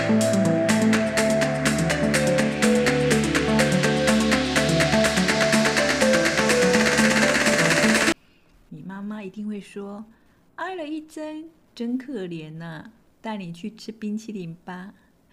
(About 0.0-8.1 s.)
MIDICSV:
0, 0, Header, 1, 8, 480
1, 0, Start_track
1, 0, Tempo, 483871
1, 928, Time_signature, 4, 2, 24, 8
1, 8058, End_track
2, 0, Start_track
2, 0, Title_t, "Digital synth lead"
2, 0, Program_c, 0, 84
2, 0, Note_on_c, 0, 76, 113
2, 648, Note_off_c, 0, 76, 0
2, 688, Note_on_c, 0, 76, 116
2, 1848, Note_off_c, 0, 76, 0
2, 1888, Note_on_c, 0, 74, 101
2, 2128, Note_on_c, 0, 72, 101
2, 2142, Note_off_c, 0, 74, 0
2, 2607, Note_on_c, 0, 71, 102
2, 2622, Note_off_c, 0, 72, 0
2, 3088, Note_on_c, 0, 69, 92
2, 3103, Note_off_c, 0, 71, 0
2, 3562, Note_off_c, 0, 69, 0
2, 3568, Note_on_c, 0, 72, 94
2, 3791, Note_off_c, 0, 72, 0
2, 3808, Note_on_c, 0, 72, 104
2, 4527, Note_on_c, 0, 76, 120
2, 4542, Note_off_c, 0, 72, 0
2, 5727, Note_on_c, 0, 74, 102
2, 5742, Note_off_c, 0, 76, 0
2, 5961, Note_off_c, 0, 74, 0
2, 5967, Note_on_c, 0, 72, 102
2, 6448, Note_on_c, 0, 71, 101
2, 6463, Note_off_c, 0, 72, 0
2, 6928, Note_on_c, 0, 72, 88
2, 6942, Note_off_c, 0, 71, 0
2, 7168, Note_on_c, 0, 74, 91
2, 7183, Note_off_c, 0, 72, 0
2, 8058, Note_off_c, 0, 74, 0
2, 8058, End_track
3, 0, Start_track
3, 0, Title_t, "Synth bell"
3, 0, Program_c, 1, 98
3, 0, Note_on_c, 1, 76, 105
3, 648, Note_off_c, 1, 76, 0
3, 688, Note_on_c, 1, 76, 101
3, 1848, Note_off_c, 1, 76, 0
3, 1888, Note_on_c, 1, 74, 100
3, 2111, Note_off_c, 1, 74, 0
3, 2128, Note_on_c, 1, 72, 102
3, 2574, Note_off_c, 1, 72, 0
3, 2608, Note_on_c, 1, 71, 90
3, 3054, Note_off_c, 1, 71, 0
3, 3089, Note_on_c, 1, 69, 91
3, 3534, Note_off_c, 1, 69, 0
3, 3568, Note_on_c, 1, 72, 91
3, 3791, Note_off_c, 1, 72, 0
3, 3807, Note_on_c, 1, 72, 96
3, 4488, Note_off_c, 1, 72, 0
3, 4528, Note_on_c, 1, 76, 103
3, 5688, Note_off_c, 1, 76, 0
3, 5727, Note_on_c, 1, 74, 101
3, 5951, Note_off_c, 1, 74, 0
3, 5967, Note_on_c, 1, 72, 99
3, 6414, Note_off_c, 1, 72, 0
3, 6447, Note_on_c, 1, 71, 95
3, 6894, Note_off_c, 1, 71, 0
3, 6927, Note_on_c, 1, 72, 87
3, 7150, Note_off_c, 1, 72, 0
3, 7167, Note_on_c, 1, 74, 86
3, 8058, Note_off_c, 1, 74, 0
3, 8058, End_track
4, 0, Start_track
4, 0, Title_t, "Synth pluck"
4, 0, Program_c, 2, 84
4, 90, Note_on_c, 2, 57, 102
4, 152, Note_off_c, 2, 57, 0
4, 331, Note_on_c, 2, 55, 75
4, 372, Note_off_c, 2, 55, 0
4, 447, Note_on_c, 2, 52, 106
4, 513, Note_off_c, 2, 52, 0
4, 688, Note_on_c, 2, 57, 104
4, 753, Note_off_c, 2, 57, 0
4, 810, Note_on_c, 2, 57, 98
4, 835, Note_off_c, 2, 57, 0
4, 928, Note_on_c, 2, 57, 82
4, 971, Note_off_c, 2, 57, 0
4, 1168, Note_on_c, 2, 57, 100
4, 1211, Note_off_c, 2, 57, 0
4, 1290, Note_on_c, 2, 57, 79
4, 1315, Note_off_c, 2, 57, 0
4, 1408, Note_on_c, 2, 60, 81
4, 1434, Note_off_c, 2, 60, 0
4, 1648, Note_on_c, 2, 57, 76
4, 1674, Note_off_c, 2, 57, 0
4, 1771, Note_on_c, 2, 52, 81
4, 1833, Note_off_c, 2, 52, 0
4, 2010, Note_on_c, 2, 57, 97
4, 2073, Note_off_c, 2, 57, 0
4, 2251, Note_on_c, 2, 54, 79
4, 2292, Note_off_c, 2, 54, 0
4, 2368, Note_on_c, 2, 57, 83
4, 2411, Note_off_c, 2, 57, 0
4, 2608, Note_on_c, 2, 57, 104
4, 2651, Note_off_c, 2, 57, 0
4, 2731, Note_on_c, 2, 57, 77
4, 2755, Note_off_c, 2, 57, 0
4, 2848, Note_on_c, 2, 60, 83
4, 2874, Note_off_c, 2, 60, 0
4, 3088, Note_on_c, 2, 57, 76
4, 3114, Note_off_c, 2, 57, 0
4, 3211, Note_on_c, 2, 52, 81
4, 3273, Note_off_c, 2, 52, 0
4, 3450, Note_on_c, 2, 57, 106
4, 3513, Note_off_c, 2, 57, 0
4, 3691, Note_on_c, 2, 54, 81
4, 3732, Note_off_c, 2, 54, 0
4, 3808, Note_on_c, 2, 57, 81
4, 3851, Note_off_c, 2, 57, 0
4, 4048, Note_on_c, 2, 57, 106
4, 4091, Note_off_c, 2, 57, 0
4, 4170, Note_on_c, 2, 57, 76
4, 4195, Note_off_c, 2, 57, 0
4, 4287, Note_on_c, 2, 60, 85
4, 4314, Note_off_c, 2, 60, 0
4, 4527, Note_on_c, 2, 57, 79
4, 4553, Note_off_c, 2, 57, 0
4, 4650, Note_on_c, 2, 52, 75
4, 4712, Note_off_c, 2, 52, 0
4, 4890, Note_on_c, 2, 57, 99
4, 4952, Note_off_c, 2, 57, 0
4, 5130, Note_on_c, 2, 54, 81
4, 5171, Note_off_c, 2, 54, 0
4, 5247, Note_on_c, 2, 57, 81
4, 5291, Note_off_c, 2, 57, 0
4, 5487, Note_on_c, 2, 57, 97
4, 5531, Note_off_c, 2, 57, 0
4, 5610, Note_on_c, 2, 57, 81
4, 5635, Note_off_c, 2, 57, 0
4, 5727, Note_on_c, 2, 60, 82
4, 5753, Note_off_c, 2, 60, 0
4, 5967, Note_on_c, 2, 57, 78
4, 5994, Note_off_c, 2, 57, 0
4, 6090, Note_on_c, 2, 52, 78
4, 6152, Note_off_c, 2, 52, 0
4, 6330, Note_on_c, 2, 57, 100
4, 6393, Note_off_c, 2, 57, 0
4, 6570, Note_on_c, 2, 54, 78
4, 6612, Note_off_c, 2, 54, 0
4, 6687, Note_on_c, 2, 57, 83
4, 6731, Note_off_c, 2, 57, 0
4, 6927, Note_on_c, 2, 57, 102
4, 6971, Note_off_c, 2, 57, 0
4, 7050, Note_on_c, 2, 57, 82
4, 7075, Note_off_c, 2, 57, 0
4, 7167, Note_on_c, 2, 60, 79
4, 7193, Note_off_c, 2, 60, 0
4, 7407, Note_on_c, 2, 57, 78
4, 7433, Note_off_c, 2, 57, 0
4, 7530, Note_on_c, 2, 52, 79
4, 7592, Note_off_c, 2, 52, 0
4, 7770, Note_on_c, 2, 57, 98
4, 7832, Note_off_c, 2, 57, 0
4, 8010, Note_on_c, 2, 64, 107
4, 8058, Note_off_c, 2, 64, 0
4, 8058, End_track
5, 0, Start_track
5, 0, Title_t, "Analog synth pad"
5, 0, Program_c, 3, 89
5, 0, Note_on_c, 3, 45, 81
5, 0, Note_on_c, 3, 52, 75
5, 0, Note_on_c, 3, 60, 74
5, 0, Note_on_c, 3, 67, 90
5, 887, Note_off_c, 3, 45, 0
5, 887, Note_off_c, 3, 67, 0
5, 888, Note_off_c, 3, 52, 0
5, 927, Note_on_c, 3, 38, 84
5, 927, Note_on_c, 3, 66, 92
5, 928, Note_on_c, 3, 50, 74
5, 8058, Note_off_c, 3, 38, 0
5, 8058, Note_off_c, 3, 50, 0
5, 8058, Note_off_c, 3, 60, 0
5, 8058, Note_off_c, 3, 66, 0
5, 8058, End_track
6, 0, Start_track
6, 0, Title_t, "Reverse cymbal"
6, 0, Program_c, 4, 119
6, 7647, Note_on_c, 4, 60, 78
6, 8058, Note_off_c, 4, 60, 0
6, 8058, End_track
7, 0, Start_track
7, 0, Title_t, "Riser"
7, 0, Program_c, 5, 103
7, 0, Note_on_c, 5, 60, 76
7, 8058, Note_off_c, 5, 60, 0
7, 8058, End_track
8, 0, Start_track
8, 0, Title_t, "Drums"
8, 208, Note_on_c, 9, 46, 107
8, 307, Note_off_c, 9, 46, 0
8, 331, Note_on_c, 9, 42, 64
8, 430, Note_off_c, 9, 42, 0
8, 448, Note_on_c, 9, 42, 46
8, 547, Note_off_c, 9, 42, 0
8, 688, Note_on_c, 9, 39, 73
8, 688, Note_on_c, 9, 46, 117
8, 787, Note_off_c, 9, 39, 0
8, 787, Note_off_c, 9, 46, 0
8, 811, Note_on_c, 9, 42, 61
8, 910, Note_off_c, 9, 42, 0
8, 928, Note_on_c, 9, 39, 75
8, 928, Note_on_c, 9, 42, 50
8, 933, Note_on_c, 9, 82, 45
8, 1027, Note_off_c, 9, 39, 0
8, 1027, Note_off_c, 9, 42, 0
8, 1032, Note_off_c, 9, 82, 0
8, 1056, Note_on_c, 9, 82, 23
8, 1155, Note_off_c, 9, 82, 0
8, 1168, Note_on_c, 9, 39, 77
8, 1168, Note_on_c, 9, 46, 106
8, 1173, Note_on_c, 9, 82, 80
8, 1267, Note_off_c, 9, 39, 0
8, 1267, Note_off_c, 9, 46, 0
8, 1272, Note_off_c, 9, 82, 0
8, 1290, Note_on_c, 9, 42, 64
8, 1296, Note_on_c, 9, 82, 34
8, 1390, Note_off_c, 9, 42, 0
8, 1395, Note_off_c, 9, 82, 0
8, 1408, Note_on_c, 9, 39, 73
8, 1408, Note_on_c, 9, 42, 49
8, 1413, Note_on_c, 9, 82, 41
8, 1507, Note_off_c, 9, 39, 0
8, 1507, Note_off_c, 9, 42, 0
8, 1512, Note_off_c, 9, 82, 0
8, 1536, Note_on_c, 9, 82, 24
8, 1635, Note_off_c, 9, 82, 0
8, 1648, Note_on_c, 9, 39, 76
8, 1648, Note_on_c, 9, 46, 105
8, 1653, Note_on_c, 9, 82, 75
8, 1747, Note_off_c, 9, 39, 0
8, 1747, Note_off_c, 9, 46, 0
8, 1752, Note_off_c, 9, 82, 0
8, 1771, Note_on_c, 9, 42, 62
8, 1776, Note_on_c, 9, 82, 33
8, 1870, Note_off_c, 9, 42, 0
8, 1875, Note_off_c, 9, 82, 0
8, 1888, Note_on_c, 9, 39, 79
8, 1888, Note_on_c, 9, 42, 52
8, 1893, Note_on_c, 9, 82, 45
8, 1987, Note_off_c, 9, 39, 0
8, 1987, Note_off_c, 9, 42, 0
8, 1992, Note_off_c, 9, 82, 0
8, 2016, Note_on_c, 9, 82, 23
8, 2115, Note_off_c, 9, 82, 0
8, 2128, Note_on_c, 9, 39, 76
8, 2128, Note_on_c, 9, 46, 105
8, 2133, Note_on_c, 9, 82, 78
8, 2227, Note_off_c, 9, 39, 0
8, 2227, Note_off_c, 9, 46, 0
8, 2232, Note_off_c, 9, 82, 0
8, 2251, Note_on_c, 9, 42, 64
8, 2256, Note_on_c, 9, 82, 33
8, 2350, Note_off_c, 9, 42, 0
8, 2356, Note_off_c, 9, 82, 0
8, 2368, Note_on_c, 9, 39, 78
8, 2368, Note_on_c, 9, 42, 51
8, 2373, Note_on_c, 9, 82, 41
8, 2467, Note_off_c, 9, 39, 0
8, 2467, Note_off_c, 9, 42, 0
8, 2472, Note_off_c, 9, 82, 0
8, 2496, Note_on_c, 9, 82, 22
8, 2595, Note_off_c, 9, 82, 0
8, 2608, Note_on_c, 9, 39, 80
8, 2608, Note_on_c, 9, 46, 112
8, 2613, Note_on_c, 9, 82, 82
8, 2707, Note_off_c, 9, 39, 0
8, 2707, Note_off_c, 9, 46, 0
8, 2712, Note_off_c, 9, 82, 0
8, 2731, Note_on_c, 9, 42, 62
8, 2736, Note_on_c, 9, 82, 33
8, 2830, Note_off_c, 9, 42, 0
8, 2835, Note_off_c, 9, 82, 0
8, 2847, Note_on_c, 9, 39, 83
8, 2847, Note_on_c, 9, 42, 53
8, 2853, Note_on_c, 9, 82, 47
8, 2947, Note_off_c, 9, 39, 0
8, 2947, Note_off_c, 9, 42, 0
8, 2952, Note_off_c, 9, 82, 0
8, 2976, Note_on_c, 9, 82, 24
8, 3075, Note_off_c, 9, 82, 0
8, 3087, Note_on_c, 9, 39, 86
8, 3087, Note_on_c, 9, 46, 106
8, 3093, Note_on_c, 9, 82, 79
8, 3187, Note_off_c, 9, 39, 0
8, 3187, Note_off_c, 9, 46, 0
8, 3192, Note_off_c, 9, 82, 0
8, 3210, Note_on_c, 9, 42, 66
8, 3216, Note_on_c, 9, 82, 36
8, 3310, Note_off_c, 9, 42, 0
8, 3315, Note_off_c, 9, 82, 0
8, 3327, Note_on_c, 9, 39, 82
8, 3327, Note_on_c, 9, 42, 50
8, 3332, Note_on_c, 9, 82, 43
8, 3426, Note_off_c, 9, 39, 0
8, 3426, Note_off_c, 9, 42, 0
8, 3432, Note_off_c, 9, 82, 0
8, 3455, Note_on_c, 9, 82, 24
8, 3554, Note_off_c, 9, 82, 0
8, 3567, Note_on_c, 9, 39, 85
8, 3567, Note_on_c, 9, 46, 99
8, 3573, Note_on_c, 9, 82, 84
8, 3666, Note_off_c, 9, 39, 0
8, 3666, Note_off_c, 9, 46, 0
8, 3672, Note_off_c, 9, 82, 0
8, 3690, Note_on_c, 9, 42, 66
8, 3696, Note_on_c, 9, 82, 34
8, 3789, Note_off_c, 9, 42, 0
8, 3795, Note_off_c, 9, 82, 0
8, 3807, Note_on_c, 9, 39, 87
8, 3807, Note_on_c, 9, 42, 53
8, 3812, Note_on_c, 9, 82, 46
8, 3906, Note_off_c, 9, 39, 0
8, 3906, Note_off_c, 9, 42, 0
8, 3911, Note_off_c, 9, 82, 0
8, 3935, Note_on_c, 9, 82, 23
8, 4035, Note_off_c, 9, 82, 0
8, 4047, Note_on_c, 9, 39, 87
8, 4047, Note_on_c, 9, 46, 98
8, 4053, Note_on_c, 9, 82, 83
8, 4146, Note_off_c, 9, 39, 0
8, 4146, Note_off_c, 9, 46, 0
8, 4152, Note_off_c, 9, 82, 0
8, 4170, Note_on_c, 9, 42, 66
8, 4175, Note_on_c, 9, 82, 35
8, 4269, Note_off_c, 9, 42, 0
8, 4275, Note_off_c, 9, 82, 0
8, 4287, Note_on_c, 9, 39, 84
8, 4287, Note_on_c, 9, 42, 52
8, 4293, Note_on_c, 9, 82, 46
8, 4387, Note_off_c, 9, 39, 0
8, 4387, Note_off_c, 9, 42, 0
8, 4392, Note_off_c, 9, 82, 0
8, 4416, Note_on_c, 9, 82, 24
8, 4515, Note_off_c, 9, 82, 0
8, 4527, Note_on_c, 9, 39, 94
8, 4527, Note_on_c, 9, 46, 105
8, 4533, Note_on_c, 9, 82, 82
8, 4627, Note_off_c, 9, 39, 0
8, 4627, Note_off_c, 9, 46, 0
8, 4632, Note_off_c, 9, 82, 0
8, 4651, Note_on_c, 9, 42, 64
8, 4656, Note_on_c, 9, 82, 34
8, 4750, Note_off_c, 9, 42, 0
8, 4755, Note_off_c, 9, 82, 0
8, 4767, Note_on_c, 9, 39, 92
8, 4767, Note_on_c, 9, 42, 56
8, 4773, Note_on_c, 9, 82, 47
8, 4866, Note_off_c, 9, 39, 0
8, 4866, Note_off_c, 9, 42, 0
8, 4872, Note_off_c, 9, 82, 0
8, 4890, Note_on_c, 9, 39, 80
8, 4895, Note_on_c, 9, 82, 24
8, 4989, Note_off_c, 9, 39, 0
8, 4995, Note_off_c, 9, 82, 0
8, 5007, Note_on_c, 9, 39, 92
8, 5007, Note_on_c, 9, 46, 104
8, 5013, Note_on_c, 9, 82, 82
8, 5106, Note_off_c, 9, 39, 0
8, 5106, Note_off_c, 9, 46, 0
8, 5112, Note_off_c, 9, 82, 0
8, 5130, Note_on_c, 9, 39, 83
8, 5130, Note_on_c, 9, 42, 71
8, 5135, Note_on_c, 9, 82, 36
8, 5229, Note_off_c, 9, 39, 0
8, 5229, Note_off_c, 9, 42, 0
8, 5235, Note_off_c, 9, 82, 0
8, 5247, Note_on_c, 9, 39, 91
8, 5247, Note_on_c, 9, 42, 50
8, 5253, Note_on_c, 9, 82, 45
8, 5346, Note_off_c, 9, 39, 0
8, 5346, Note_off_c, 9, 42, 0
8, 5352, Note_off_c, 9, 82, 0
8, 5370, Note_on_c, 9, 39, 86
8, 5375, Note_on_c, 9, 82, 24
8, 5469, Note_off_c, 9, 39, 0
8, 5474, Note_off_c, 9, 82, 0
8, 5487, Note_on_c, 9, 39, 97
8, 5487, Note_on_c, 9, 46, 100
8, 5492, Note_on_c, 9, 82, 81
8, 5586, Note_off_c, 9, 39, 0
8, 5586, Note_off_c, 9, 46, 0
8, 5592, Note_off_c, 9, 82, 0
8, 5610, Note_on_c, 9, 39, 87
8, 5610, Note_on_c, 9, 42, 66
8, 5615, Note_on_c, 9, 82, 35
8, 5709, Note_off_c, 9, 39, 0
8, 5709, Note_off_c, 9, 42, 0
8, 5715, Note_off_c, 9, 82, 0
8, 5727, Note_on_c, 9, 39, 96
8, 5727, Note_on_c, 9, 42, 56
8, 5732, Note_on_c, 9, 82, 48
8, 5826, Note_off_c, 9, 39, 0
8, 5826, Note_off_c, 9, 42, 0
8, 5832, Note_off_c, 9, 82, 0
8, 5850, Note_on_c, 9, 39, 83
8, 5855, Note_on_c, 9, 82, 24
8, 5949, Note_off_c, 9, 39, 0
8, 5954, Note_off_c, 9, 82, 0
8, 5967, Note_on_c, 9, 39, 94
8, 5967, Note_on_c, 9, 46, 104
8, 5972, Note_on_c, 9, 82, 82
8, 6066, Note_off_c, 9, 39, 0
8, 6066, Note_off_c, 9, 46, 0
8, 6071, Note_off_c, 9, 82, 0
8, 6089, Note_on_c, 9, 39, 88
8, 6089, Note_on_c, 9, 42, 69
8, 6095, Note_on_c, 9, 82, 37
8, 6189, Note_off_c, 9, 39, 0
8, 6189, Note_off_c, 9, 42, 0
8, 6194, Note_off_c, 9, 82, 0
8, 6207, Note_on_c, 9, 39, 95
8, 6207, Note_on_c, 9, 42, 52
8, 6212, Note_on_c, 9, 82, 47
8, 6306, Note_off_c, 9, 39, 0
8, 6306, Note_off_c, 9, 42, 0
8, 6311, Note_off_c, 9, 82, 0
8, 6329, Note_on_c, 9, 39, 90
8, 6335, Note_on_c, 9, 82, 24
8, 6429, Note_off_c, 9, 39, 0
8, 6434, Note_off_c, 9, 82, 0
8, 6447, Note_on_c, 9, 39, 106
8, 6447, Note_on_c, 9, 46, 108
8, 6452, Note_on_c, 9, 82, 89
8, 6546, Note_off_c, 9, 39, 0
8, 6546, Note_off_c, 9, 46, 0
8, 6551, Note_off_c, 9, 82, 0
8, 6570, Note_on_c, 9, 39, 89
8, 6570, Note_on_c, 9, 42, 67
8, 6575, Note_on_c, 9, 82, 35
8, 6669, Note_off_c, 9, 39, 0
8, 6669, Note_off_c, 9, 42, 0
8, 6674, Note_off_c, 9, 82, 0
8, 6687, Note_on_c, 9, 39, 104
8, 6687, Note_on_c, 9, 42, 55
8, 6692, Note_on_c, 9, 82, 46
8, 6748, Note_off_c, 9, 39, 0
8, 6748, Note_on_c, 9, 39, 92
8, 6786, Note_off_c, 9, 42, 0
8, 6792, Note_off_c, 9, 82, 0
8, 6809, Note_off_c, 9, 39, 0
8, 6809, Note_on_c, 9, 39, 94
8, 6815, Note_on_c, 9, 82, 24
8, 6868, Note_off_c, 9, 39, 0
8, 6868, Note_on_c, 9, 39, 93
8, 6914, Note_off_c, 9, 82, 0
8, 6927, Note_off_c, 9, 39, 0
8, 6927, Note_on_c, 9, 39, 103
8, 6927, Note_on_c, 9, 46, 100
8, 6932, Note_on_c, 9, 82, 86
8, 6988, Note_off_c, 9, 39, 0
8, 6988, Note_on_c, 9, 39, 88
8, 7026, Note_off_c, 9, 46, 0
8, 7031, Note_off_c, 9, 82, 0
8, 7050, Note_off_c, 9, 39, 0
8, 7050, Note_on_c, 9, 39, 90
8, 7050, Note_on_c, 9, 42, 73
8, 7055, Note_on_c, 9, 82, 36
8, 7108, Note_off_c, 9, 39, 0
8, 7108, Note_on_c, 9, 39, 94
8, 7149, Note_off_c, 9, 42, 0
8, 7154, Note_off_c, 9, 82, 0
8, 7167, Note_off_c, 9, 39, 0
8, 7167, Note_on_c, 9, 39, 101
8, 7167, Note_on_c, 9, 42, 54
8, 7173, Note_on_c, 9, 82, 44
8, 7228, Note_off_c, 9, 39, 0
8, 7228, Note_on_c, 9, 39, 85
8, 7266, Note_off_c, 9, 42, 0
8, 7272, Note_off_c, 9, 82, 0
8, 7290, Note_off_c, 9, 39, 0
8, 7290, Note_on_c, 9, 39, 92
8, 7295, Note_on_c, 9, 82, 24
8, 7348, Note_off_c, 9, 39, 0
8, 7348, Note_on_c, 9, 39, 93
8, 7394, Note_off_c, 9, 82, 0
8, 7406, Note_off_c, 9, 39, 0
8, 7406, Note_on_c, 9, 39, 105
8, 7406, Note_on_c, 9, 46, 101
8, 7412, Note_on_c, 9, 82, 84
8, 7468, Note_off_c, 9, 39, 0
8, 7468, Note_on_c, 9, 39, 92
8, 7506, Note_off_c, 9, 46, 0
8, 7511, Note_off_c, 9, 82, 0
8, 7529, Note_off_c, 9, 39, 0
8, 7529, Note_on_c, 9, 39, 94
8, 7529, Note_on_c, 9, 42, 69
8, 7535, Note_on_c, 9, 82, 35
8, 7588, Note_off_c, 9, 39, 0
8, 7588, Note_on_c, 9, 39, 95
8, 7629, Note_off_c, 9, 42, 0
8, 7634, Note_off_c, 9, 82, 0
8, 7647, Note_off_c, 9, 39, 0
8, 7647, Note_on_c, 9, 39, 110
8, 7647, Note_on_c, 9, 42, 57
8, 7652, Note_on_c, 9, 82, 48
8, 7708, Note_off_c, 9, 39, 0
8, 7708, Note_on_c, 9, 39, 98
8, 7746, Note_off_c, 9, 42, 0
8, 7751, Note_off_c, 9, 82, 0
8, 7770, Note_off_c, 9, 39, 0
8, 7770, Note_on_c, 9, 39, 94
8, 7775, Note_on_c, 9, 82, 24
8, 7829, Note_off_c, 9, 39, 0
8, 7829, Note_on_c, 9, 39, 99
8, 7875, Note_off_c, 9, 82, 0
8, 7887, Note_off_c, 9, 39, 0
8, 7887, Note_on_c, 9, 39, 107
8, 7887, Note_on_c, 9, 46, 101
8, 7893, Note_on_c, 9, 82, 80
8, 7949, Note_off_c, 9, 39, 0
8, 7949, Note_on_c, 9, 39, 95
8, 7986, Note_off_c, 9, 46, 0
8, 7992, Note_off_c, 9, 82, 0
8, 8010, Note_off_c, 9, 39, 0
8, 8010, Note_on_c, 9, 39, 98
8, 8010, Note_on_c, 9, 42, 73
8, 8016, Note_on_c, 9, 82, 36
8, 8058, Note_off_c, 9, 39, 0
8, 8058, Note_off_c, 9, 42, 0
8, 8058, Note_off_c, 9, 82, 0
8, 8058, End_track
0, 0, End_of_file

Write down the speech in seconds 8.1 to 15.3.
你妈妈一定会说：“挨了一针，真可怜呐，带你去吃冰淇淋吧。”